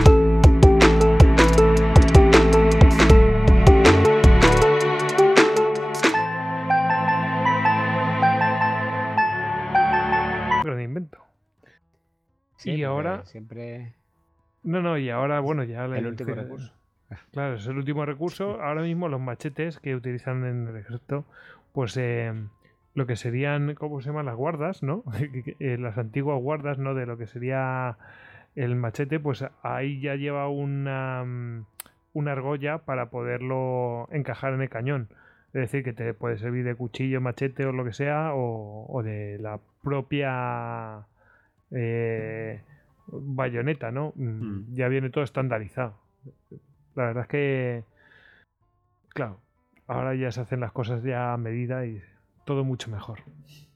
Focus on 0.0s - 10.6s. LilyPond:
<<
  \new Staff \with { instrumentName = "Synth bell" } { \time 4/4 \key a \dorian \tempo 4 = 158 <a' a''>4 r8 <g' g''>8 <a' a''>8 <a' a''>4 <b' b''>8 | <a' a''>4 r8 <g' g''>8 <a' a''>8 <a' a''>4. | <a' a''>4 r8 <g' g''>8 <a' a''>8 <a' a''>4 <b' b''>8 | <a' a''>4 r8 <g' g''>8 <a' a''>8 <a' a''>4. |
<a'' a'''>4 r8 <g'' g'''>8 <a'' a'''>8 <a'' a'''>4 <b'' b'''>8 | <a'' a'''>4 r8 <g'' g'''>8 <a'' a'''>8 <a'' a'''>4. | <a'' a'''>4 r8 <g'' g'''>8 <a'' a'''>8 <a'' a'''>4 <b'' b'''>8 | }
  \new Staff \with { instrumentName = "String section" } { \clef bass \time 4/4 \key a \dorian <c e a>1~ | <c e a>1 | <d fis'>1~ | <d fis'>1 |
<a, e c'>1~ | <a, e c'>1 | <d, fis>1 | }
  \new Staff \with { instrumentName = "808-style bass" } { \clef bass \time 4/4 \key a \dorian a,,4 a,,8 a,,4. a,,4~ | a,,4 a,,8 a,,4.~ a,,16 a,,8. | d,,4 d,,8 a,,8 fis,8 r8 d,,4 | r1 |
r1 | r1 | r1 | }
  \new DrumStaff \with { instrumentName = "Drums" } \drummode { \time 4/4 <hh bd>4 <hh bd>8 <hh bd>8 <hc hh sn>8 hh8 <hh bd>8 <hc hh sn>32 hh32 hh32 hh32 | hh8 hh8 \tuplet 3/2 { <hh bd>16 hh16 hh16 <hh bd>16 r16 r16 } <hc hh sn>8 hh8 hh16 bd16 hho16 <hc sn>16 | <hh bd>4 <hh bd>8 <hh bd>8 <hc hh sn>8 hh8 <hh bd>8 <hc hh sn>32 hh32 hh32 hh32 | hh8 hh8 hh16 hh16 hh8 <hc hh sn>8 hh8 hh8 <hh hho>32 hh32 <hc hh sn>32 hh32 |
r4 r4 r4 r4 | r4 r4 r4 r4 | r4 r4 r4 r4 | }
>>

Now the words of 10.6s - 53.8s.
gran invento. Sí, Y ahora- Siempre No, no, y ahora, bueno, ya la- el último recurso. Claro, es el último recurso. Ahora mismo los machetes que utilizan en el ejército, pues eh, lo que serían, ¿cómo se llaman? Las guardas, ¿no? Eh, Las antiguas guardas, ¿no? De lo que sería el machete, pues ahí ya lleva una, mm, una argolla para poderlo encajar en el cañón. Es decir, que te puede servir de cuchillo, machete o lo que sea, o, o de la propia eh, bayoneta, ¿no? Mm, Mm. Ya viene todo estandarizado. La verdad es que, claro, ahora ya se hacen las cosas ya a medida y todo mucho mejor.